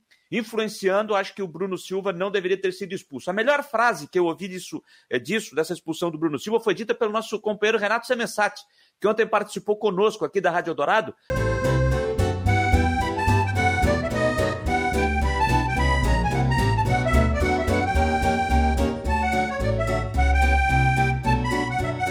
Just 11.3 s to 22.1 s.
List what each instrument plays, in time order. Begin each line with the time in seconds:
Already playing: accordion C5
11.34 upright bass A1, steel-string acoustic guitar E3 G3 C4 E4 A4
11.62 upright bass C2, steel-string acoustic guitar E3 G3 C4 E4 A4
11.89 upright bass D2, steel-string acoustic guitar D3 A3 C4 F#4 A4
12.18 upright bass F#2, steel-string acoustic guitar D3 A3 C4 F#4 A4
12.45 upright bass G2, steel-string acoustic guitar G3 B3 E4 G4, accordion F#5
12.72 upright bass E2, steel-string acoustic guitar G3 B3 E4 G4, accordion G5
12.99 upright bass F#2, steel-string acoustic guitar G3 B3 E4 G4, accordion B5
13.17 accordion A5
13.26 upright bass G2, steel-string acoustic guitar G3 B3 E4 G4
13.46 accordion G5
13.54 upright bass F#2, steel-string acoustic guitar C3 E3 F#3 A3 C4 E4 F#4 A4, accordion F#5
13.82 upright bass E2, steel-string acoustic guitar C3 E3 F#3 A3 C4 E4 F#4 A4, accordion D5
14.03 accordion E5
14.10 upright bass D#2, steel-string acoustic guitar B2 D#3 F#3 A3 B3 D#4 F#4 A4
14.14 accordion D#5
14.37 upright bass F#2, steel-string acoustic guitar B2 D#3 F#3 A3 B3 D#4 F#4 A4
14.65 upright bass E2, steel-string acoustic guitar E3 G3 B3 D4 E4 G4 B4, accordion F#5
14.92 upright bass D2, steel-string acoustic guitar E3 G3 B3 D4 E4 G4 B4
14.97 accordion G5
15.20 upright bass C#2, steel-string acoustic guitar E3 G3 B3 D4 E4 G4 B4
15.25 accordion B5
15.40 accordion A5
15.47 upright bass B1, steel-string acoustic guitar E3 G3 B3 D4 E4 G4 B4
15.68 accordion G5
15.76 upright bass C#2, steel-string acoustic guitar C#3 E3 G#3 B3 C#4 E4 G#4, accordion B5
16.02 upright bass A#1, steel-string acoustic guitar C#3 E3 G#3 B3 C#4 E4 G#4
16.08 accordion A#5
16.24 accordion G#5
16.30 upright bass C2, steel-string acoustic guitar C3 G3 A#3 E4 G4
16.34 accordion F#5
16.50 accordion A#5
16.57 upright bass A1, steel-string acoustic guitar C3 G3 A#3 E4 G4
16.77 accordion A5
16.85 upright bass B1, steel-string acoustic guitar B2 F#3 A3 D4 F#4 B4, accordion F#5
17.06 accordion E5
17.12 upright bass D2, steel-string acoustic guitar B2 F#3 A3 D4 F#4 B4
17.34 accordion D5
17.39 upright bass E2, steel-string acoustic guitar B2 F#3 A3 D4 F#4 B4, accordion F#5
17.58 accordion E5
17.67 upright bass F#2, steel-string acoustic guitar B2 F#3 A3 D4 F#4 B4
17.71 accordion F#5
17.86 accordion G5
17.94 upright bass D#2, steel-string acoustic guitar D#3 A#3 C#4 G4 A#4
18.21 upright bass F2, steel-string acoustic guitar D#3 A#3 C#4 G4 A#4
18.49 upright bass C#2, steel-string acoustic guitar D#3 A#3 C#4 G4 A#4
18.77 upright bass D#2, steel-string acoustic guitar D#3 A#3 C#4 G4 A#4
18.92 muted upright bass stroke
19.04 upright bass D2, steel-string acoustic guitar D3 F#3 A3 C#4 F#4
19.09 accordion A5
19.22 accordion F#5
19.32 steel-string acoustic guitar D3 F#3 A3 C#4 F#4
19.50 accordion C#5
19.59 upright bass A1, steel-string acoustic guitar D3 F#3 A3 C#4 F#4, accordion D5
19.78 accordion E5
19.87 steel-string acoustic guitar D3 F#3 A3 C#4 F#4
20.14 upright bass C#2, steel-string acoustic guitar C#3 E3 B3 C#4 G4, accordion F#5
20.34 accordion G5
20.41 steel-string acoustic guitar C#3 E3 B3 C#4 G4
20.69 upright bass C2, steel-string acoustic guitar C3 G3 A#3 E4 G4
20.96 steel-string acoustic guitar C3 G3 A#3 E4 G4
21.23 upright bass B1, steel-string acoustic guitar B2 F#3 A3 D4 F#4, accordion A5
21.44 accordion B5
21.51 steel-string acoustic guitar B2 F#3 A3 D4 F#4
21.70 accordion F#5
21.78 upright bass F#2, steel-string acoustic guitar B2 F#3 A3 D4 F#4
21.83 accordion E5
21.98 accordion F#5
22.06 steel-string acoustic guitar B2 F#3 A3 D4 F#4